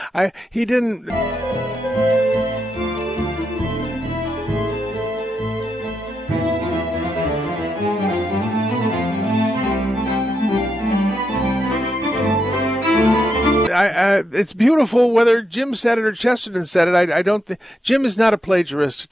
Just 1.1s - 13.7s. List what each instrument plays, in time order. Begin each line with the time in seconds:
1.11 double bass section E1, cello section E2, viola section G#3, violin section E5 B5, clarinet E5
1.23 clarinet D5
1.32 viola section B3, violin section B4 G#5
1.43 clarinet C5
1.52 double bass section E1, cello section E2, viola section G#3, clarinet B4, violin section E5 B5
1.72 viola section B3, violin section B4 G#5
1.84 clarinet C5
1.93 double bass section A1, cello section A2, viola section C4, violin section E5 C6
2.14 viola section A3, violin section C5 A5
2.33 double bass section A1, cello section A2, viola section C4, violin section E5 C6
2.55 viola section A3, violin section C5 A5
2.75 double bass section D2, cello section D2, viola section F3, clarinet F4, violin section F5 D6
2.96 viola section A3, violin section D5 A5
3.08 clarinet G4
3.17 double bass section D2, cello section D2, viola section F3, clarinet F4, violin section F5 D6
3.38 viola section A3, clarinet E4, violin section D5 A5
3.49 clarinet F4
3.58 double bass section E1, timpani E2, cello section E2, viola section A3, clarinet E4, violin section E5 C6
3.71 clarinet D4
3.80 viola section C4, violin section C5 A5
3.93 clarinet C4
4.02 double bass section E1, cello section E2, clarinet D4, viola section E4, violin section E5 B5
4.14 clarinet E4
4.25 viola section D4, violin section D5 G#5
4.37 clarinet G#4
4.47 double bass section A1, timpani A2, cello section A2, viola section A3, clarinet G#4, violin section E5 C6
4.70 viola section C4, violin section C5 A5
4.93 double bass section A1, cello section A2, viola section A3, clarinet A4, violin section E5 C6
5.17 viola section C4, violin section C5 A5
5.38 double bass section A1, cello section A2, viola section A3, violin section E5 C6
5.60 viola section C4, violin section C5 A5
5.84 double bass section A1, cello section A2, viola section A3, violin section E5 C6
6.06 viola section C4, violin section C5 A5
6.29 double bass section E2, timpani A2, french horn section E3, cello section E3, viola section E3, clarinet E4, violin section E4 E5, flute section E5
6.60 double bass section F2, french horn section F3, viola section F3, cello section F3, violin section F4 F5, flute section F5
6.69 double bass section E2, french horn section E3, cello section E3, viola section E3, violin section E4 E5, flute section E5
6.92 double bass section E2, french horn section E3, cello section E3, viola section E3, violin section E4 E5, flute section E5
7.03 double bass section F2, cello section F3, viola section F3, french horn section F3, violin section F4 F5, flute section F5
7.13 double bass section E2, cello section E3, viola section E3, french horn section E3, violin section E4 E5, clarinet G#4, flute section E5
7.23 double bass section D2, cello section D3, viola section D3, violin section D4 D5, flute section D5
7.28 french horn section D3
7.45 double bass section F2, cello section F3, viola section F3, french horn section F3, violin section F4 F5, flute section F5
7.56 double bass section E2, cello section E3, viola section E3, french horn section E3, clarinet E4, violin section E4 E5, flute section E5
7.75 double bass section G#2, viola section G#3, cello section G#3, violin section G#3 G#5, french horn section G#3, flute section G#5
7.97 double bass section G2, viola section G3, french horn section G3, cello section G3, violin section G3 G5, clarinet D4, flute section G5
8.09 double bass section F2, french horn section F3, viola section F3, cello section F3, violin section F4 F5, flute section F5
8.30 double bass section G2, french horn section G3, viola section G3, violin section G3 G5, cello section G3, flute section G5
8.40 double bass section A2, viola section A3, violin section A3 A5, french horn section A3, cello section A3, flute section A5
8.49 double bass section A2, violin section A3 A5, viola section A3, french horn section A3, cello section A3, flute section A5
8.71 double bass section B2, violin section B3 B5, cello section B3, viola section B3, french horn section B3, flute section B5
8.81 double bass section A2, french horn section A3, violin section A3 A5, viola section A3, cello section A3, clarinet C4, flute section A5
8.90 double bass section F2, french horn section F3, viola section F3, cello section F3, violin section F4 F5, flute section F5
9.12 double bass section G2, violin section G3 G5, french horn section G3, cello section G3, viola section G3, flute section G5
9.22 double bass section A2, cello section A3, french horn section A3, violin section A3 A5, viola section A3, flute section A5
9.54 double bass section C3, violin section C4 C6, cello section C4, viola section C4, french horn section C4, flute section C6
9.64 double bass section C2, cello section G3, french horn section E4 G4, flute section G5, violin section G5
9.95 cello section A3, violin section A5, flute section A5
10.05 cello section G3, viola section E4 C5, violin section E5 G5, flute section G5
10.26 cello section G3, flute section G5, violin section G5
10.36 cello section A3, violin section A5, flute section A5
10.47 double bass section B1, cello section G3, french horn section D4 G4, clarinet E4, flute section G5, violin section G5
10.57 cello section F3, flute section F5, violin section F5
10.78 cello section A3, violin section A5, flute section A5
10.89 cello section G3, clarinet D4, viola section G4 D5, violin section D5 G5, flute section G5
11.09 cello section B3, violin section B5, flute section B5
11.29 double bass section C2, cello section A3, clarinet C4, french horn section E4 C5, violin section A5, flute section A5
11.40 cello section G3, violin section G5, flute section G5
11.61 cello section B3, violin section B5, flute section B5
11.71 cello section C4, clarinet E4, viola section G4 C5, violin section E5 C6, flute section C6
11.82 cello section C4, violin section C6, flute section C6
12.03 cello section D4, violin section D6, flute section D6
12.11 double bass section G1, cello section C4, french horn section E4 C5, clarinet A4, violin section C6, flute section C6
12.22 cello section A3, violin section A5, flute section A5
12.41 cello section B3, violin section B5, flute section B5
12.52 cello section C4, clarinet G4, viola section G4 C5, violin section E5 C6, flute section C6
12.83 cello section E4, violin section E6, flute section E6
12.91 double bass section D2, cello section A3, viola section D4 A4, french horn section F4 A4, clarinet F4, violin section A5, flute section A5
12.95 violin section F5
13.04 viola section F4, violin section D5
13.11 cello section B3, viola section D4 A4, violin section B5
13.15 violin section F5, flute section B5
13.24 viola section F4, violin section D5
13.31 double bass section D2, cello section C4, viola section D4 A4, violin section C6, flute section C6
13.36 violin section F5
13.42 cello section D4, viola section F4, violin section D5 D6, flute section D6
13.55 viola section D4 A4, violin section F5